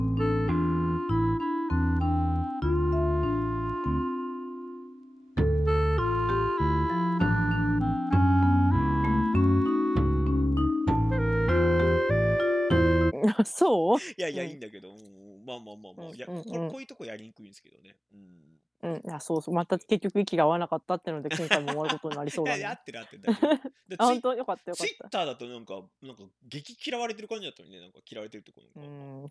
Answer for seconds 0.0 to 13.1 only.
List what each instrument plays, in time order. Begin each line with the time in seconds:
Already playing: picked electric bass A1
0.17 marimba D4, clarinet A4
0.48 picked electric bass E2, marimba D4, clarinet F4
1.09 picked electric bass A1, marimba E4, clarinet E4
1.39 marimba D4, clarinet E4
1.69 picked electric bass E2, marimba C4, clarinet D4
2.00 clarinet C4, marimba D4
2.62 picked electric bass D2, clarinet F4, marimba F4
2.92 marimba E5
3.23 picked electric bass A1, marimba D4
3.84 picked electric bass D2, marimba C4
5.37 picked electric bass D2, marimba A4, frame drum
5.67 clarinet A4
5.98 picked electric bass A1, clarinet F4, marimba F4, frame drum
6.29 marimba G4, frame drum
6.58 picked electric bass D2, clarinet E4
6.90 marimba F3, frame drum
7.19 picked electric bass A1, clarinet D4, marimba D4, frame drum
7.51 marimba D4
7.80 clarinet C4
8.10 picked electric bass F#2, clarinet C#4, marimba C#4, frame drum
8.43 marimba B3
8.71 picked electric bass C#2, clarinet E4, frame drum
9.04 marimba A3, frame drum
9.34 picked electric bass F#2, marimba C#4, clarinet F#4
9.66 marimba D#4, frame drum
9.95 picked electric bass C#2, frame drum
10.27 marimba C#4
10.57 marimba D#4
10.87 picked electric bass A1, marimba A5, frame drum
11.11 clarinet C5
11.19 clarinet A#4
11.48 picked electric bass E2, marimba F4, clarinet C5, frame drum
11.80 marimba G4, frame drum
12.09 picked electric bass A1, clarinet D5
12.40 marimba F4, frame drum
12.70 picked electric bass E2, marimba E4, clarinet C5, frame drum
13.01 marimba E4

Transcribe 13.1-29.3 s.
うん。そう？いやいや、うんいいんだけど、うん、まあまあまあまあ、いや、こういうとこやりにくいんですけどね。うん。うん。あ、そうそう。また結局息が合わなかったってので、今回も終わることになりそうだいや、合ね。ってる合ってる。であ、 ツイ本当？よかったよかった。ツイッターだとなんか、なんか激嫌われてる感じだったのにね、なんか嫌われてるってことうなん。